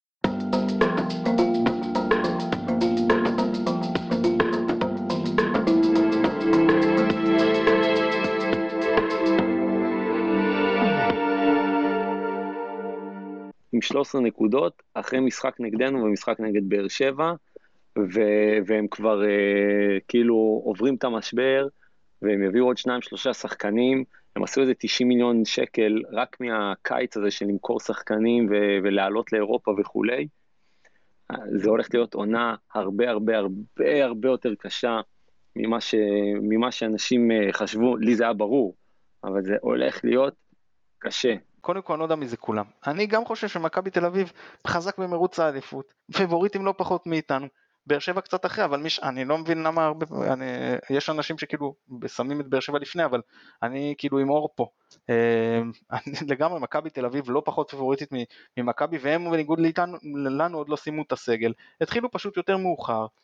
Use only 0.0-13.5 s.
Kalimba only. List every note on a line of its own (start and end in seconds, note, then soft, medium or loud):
0.24 0.51 G3 medium
0.53 0.80 G3 medium
0.81 0.90 F3 medium
1.26 1.37 A#3 medium
1.39 1.48 F4 medium
1.67 1.94 G3 medium
1.96 2.23 G3 medium
2.24 2.33 F3 medium
2.69 2.80 A#3 medium
2.81 2.90 F4 medium
3.10 3.37 G3 medium
3.38 3.66 G3 loud
3.67 3.76 F3 medium
4.11 4.23 A#3 medium
4.24 4.33 F4 medium
4.53 4.80 G3 medium
4.81 5.08 G3 medium
5.10 5.19 E3 medium
5.54 5.66 A3 medium
5.67 5.76 E4 medium
5.96 6.23 G3 medium
6.24 6.51 G3 loud
6.53 6.62 E3 medium
6.97 7.09 A3 medium
9.39 9.65 G3 medium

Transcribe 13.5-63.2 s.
עם 13 נקודות, אחרי משחק נגדנו ומשחק נגד באר שבע, ו- והם כבר uh, כאילו עוברים את המשבר, והם יביאו עוד שניים שלושה שחקנים, הם עשו איזה 90 מיליון שקל רק מהקיץ הזה של למכור שחקנים ו- ולעלות לאירופה וכולי. זה הולך להיות עונה הרבה הרבה הרבה הרבה יותר קשה ממה, ש- ממה שאנשים uh, חשבו, לי זה היה ברור, אבל זה הולך להיות קשה. קודם כל אני לא יודע מי זה כולם. אני גם חושב שמכבי תל אביב חזק במרוץ האליפות, פבוריטים לא פחות מאיתנו. באר שבע קצת אחרי אבל מיש, אני לא מבין למה הרבה אני, יש אנשים שכאילו שמים את באר שבע לפני אבל אני כאילו עם אור פה אה, אני לגמרי מכבי תל אביב לא פחות פבוריטית ממכבי והם בניגוד לנו עוד לא סיימו את הסגל התחילו פשוט יותר מאוחר